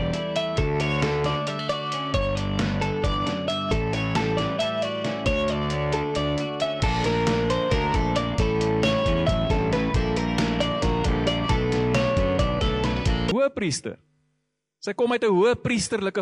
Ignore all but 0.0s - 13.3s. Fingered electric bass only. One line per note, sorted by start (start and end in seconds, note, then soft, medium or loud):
0.00 0.10 E1 medium
0.58 1.33 D2 medium
2.15 2.89 G1 medium
3.04 3.23 G1 medium
3.71 4.46 A1 medium
5.26 6.01 D2 medium
6.17 6.35 D2 medium
6.82 7.57 A#1 loud
7.72 7.90 D2 loud
7.94 8.31 A#1 medium
8.38 8.94 A1 loud
9.06 9.24 E2 medium
9.29 9.47 A1 loud
9.50 9.87 A1 medium
9.94 10.69 A#1 loud
10.83 11.02 A#1 medium
11.06 11.43 A#1 medium
11.50 12.06 B1 loud
12.17 12.36 F#2 medium
12.39 12.58 B1 loud
12.62 12.99 B1 medium
13.06 13.31 A#1 medium